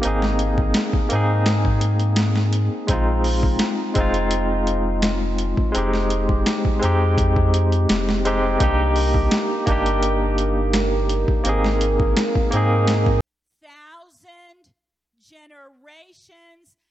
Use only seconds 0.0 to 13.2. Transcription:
0.02 tine electric piano A#3 C4 D#4, closed hi-hat
0.06 sub bass G#1, tine electric piano G#4
0.22 snare
0.39 closed hi-hat
0.58 kick
0.74 snare, closed hi-hat
0.93 kick
1.09 sub bass G#2, tine electric piano A#3 C4 D#4, closed hi-hat
1.15 tine electric piano G#4
1.46 snare, closed hi-hat
1.65 kick
1.81 closed hi-hat
2.00 closed hi-hat
2.16 snare, closed hi-hat
2.36 snare
2.53 closed hi-hat
2.87 sub bass A#1, tine electric piano G#3 C4 D#4, kick, closed hi-hat
2.93 tine electric piano F4
3.24 open hi-hat
3.43 kick
3.59 snare, closed hi-hat
3.94 sub bass F1, tine electric piano G#3 C4, kick, closed hi-hat
3.98 tine electric piano D#4 F4
4.14 closed hi-hat
4.31 closed hi-hat
4.67 closed hi-hat
5.02 snare, closed hi-hat
5.38 closed hi-hat
5.57 kick
5.72 tine electric piano G#3 C4 D#4, closed hi-hat
5.76 sub bass F1, tine electric piano G4
5.94 snare
6.10 closed hi-hat
6.29 kick
6.46 snare, closed hi-hat
6.65 kick
6.79 sub bass F2, tine electric piano G#3 C4, closed hi-hat
6.84 tine electric piano D#4 G4
7.18 kick, closed hi-hat
7.36 kick
7.54 closed hi-hat
7.72 closed hi-hat
7.89 sub bass F1, snare, closed hi-hat
8.09 snare
8.25 tine electric piano G#3 C4 D#4 G4, closed hi-hat
8.58 sub bass C2, tine electric piano A#3 D4 D#4, analog synth pad A#4, kick, closed hi-hat
8.64 tine electric piano G4
8.96 open hi-hat
9.14 kick
9.31 snare, closed hi-hat
9.66 sub bass G1, tine electric piano A#3 D4 D#4, kick, closed hi-hat
9.72 tine electric piano G4
9.86 closed hi-hat
10.03 closed hi-hat
10.38 closed hi-hat
10.73 snare, closed hi-hat
11.09 closed hi-hat
11.28 kick
11.43 sub bass G#1, tine electric piano A#3 C4 D#4, closed hi-hat
11.49 tine electric piano G#4
11.64 snare
11.81 closed hi-hat
12.00 kick
12.17 snare, closed hi-hat
12.35 kick
12.51 sub bass G#2, tine electric piano A#3 C4, closed hi-hat
12.55 tine electric piano D#4 G#4
12.87 snare, closed hi-hat
13.06 kick

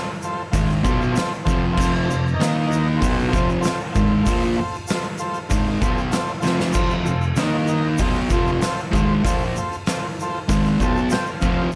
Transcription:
Already playing: transistor combo organ F4 A4 C5
0.22 transistor combo organ F4 A4 C5, shaker
0.52 distorted electric guitar G#2 D#3 G#3, transistor combo organ F4 A4 C5, kick, open hi-hat, shaker
0.70 shaker
0.83 distorted electric guitar B2 F#3 B3, transistor combo organ F4 A4 C5, kick, shaker
1.02 shaker
1.11 transistor combo organ F4 A4 C5
1.15 muted distorted electric guitar stroke, snare, open hi-hat, shaker
1.33 shaker
1.45 distorted electric guitar F2 C3 F3, transistor combo organ F4 A4 C5, kick, shaker
1.73 transistor combo organ F4 A4 C5
1.77 distorted electric guitar F2 C3 F3, kick, crash, shaker
1.95 shaker
2.03 transistor combo organ F4 A4 C5
2.09 distorted electric guitar F2 C3, shaker
2.27 shaker
2.34 transistor combo organ D#4 A#4 D#5
2.40 distorted electric guitar D#3 A#3 D#4, snare, open hi-hat, shaker
2.66 transistor combo organ D#4 A#4 D#5
2.72 shaker
2.97 transistor combo organ F4 A4 C5
3.01 distorted electric guitar B2 F#3 B3, kick, open hi-hat, shaker
3.19 shaker
3.27 transistor combo organ F4 A4 C5
3.33 distorted electric guitar F2 C3 F3, kick, shaker
3.50 shaker
3.61 transistor combo organ F4 A4 C5, open hi-hat, shaker
3.65 muted distorted electric guitar stroke, snare
3.80 shaker
3.92 distorted electric guitar G#2, transistor combo organ F4 A4 C5, kick, shaker
3.96 distorted electric guitar D#3 G#3
4.21 transistor combo organ F4 A4 C5
4.26 distorted electric guitar A#2 F3 A#3, kick, open hi-hat, shaker
4.42 shaker
4.56 transistor combo organ F4 A4 C5
4.74 shaker
4.87 transistor combo organ F4 A4 C5, snare, open hi-hat, shaker
5.03 shaker
5.18 transistor combo organ F4 A4 C5, shaker
5.34 shaker
5.49 distorted electric guitar G#2 D#3 G#3, transistor combo organ F4 A4 C5, kick, open hi-hat, shaker
5.66 shaker
5.81 distorted electric guitar B2 F#3 B3, transistor combo organ F4 A4 C5, kick, shaker
5.98 shaker
6.11 transistor combo organ F4 A4 C5, muted distorted electric guitar stroke, snare, open hi-hat, shaker
6.27 shaker
6.40 distorted electric guitar F2 C3, transistor combo organ F4 A4 C5, shaker
6.45 distorted electric guitar F3, snare
6.59 snare, shaker
6.72 distorted electric guitar F2 C3 F3, transistor combo organ F4 A4 C5, kick, crash, shaker
6.90 shaker
7.05 distorted electric guitar F2 C3, transistor combo organ F4 A4 C5, shaker
7.21 shaker
7.36 distorted electric guitar D#3 A#3 D#4, transistor combo organ D#4 A#4 D#5, snare, open hi-hat, shaker
7.67 transistor combo organ D#4 A#4 D#5, shaker
7.98 distorted electric guitar B2 F#3 B3, transistor combo organ F4 A4, kick, open hi-hat, shaker
8.02 transistor combo organ C5
8.14 shaker
8.30 distorted electric guitar F2 C3 F3, transistor combo organ F4 A4 C5, kick, shaker
8.47 shaker
8.61 transistor combo organ F4 A4 C5, muted distorted electric guitar stroke, snare, open hi-hat, shaker
8.78 shaker
8.91 distorted electric guitar G#2 D#3 G#3, transistor combo organ F4, kick, shaker
8.96 transistor combo organ A4 C5
9.23 distorted electric guitar A#2 F3 A#3, transistor combo organ F4 A4 C5, kick, open hi-hat, shaker
9.41 shaker
9.56 transistor combo organ F4 A4 C5, shaker
9.72 shaker
9.86 transistor combo organ F4 A4, snare, open hi-hat, shaker
9.90 transistor combo organ C5
10.20 transistor combo organ F4 A4 C5, shaker
10.48 distorted electric guitar G#2 D#3 G#3, transistor combo organ F4 A4 C5, kick, open hi-hat, shaker
10.65 shaker
10.79 distorted electric guitar B2 F#3 B3, transistor combo organ F4 A4 C5, kick, shaker
10.84 transistor combo organ A5
10.96 shaker
11.10 transistor combo organ F4 A4 C5 G5, muted distorted electric guitar stroke, snare, open hi-hat, shaker
11.26 shaker
11.31 transistor combo organ F5
11.41 distorted electric guitar F2 C3 F3, kick, shaker
11.45 transistor combo organ F4 A4 C5

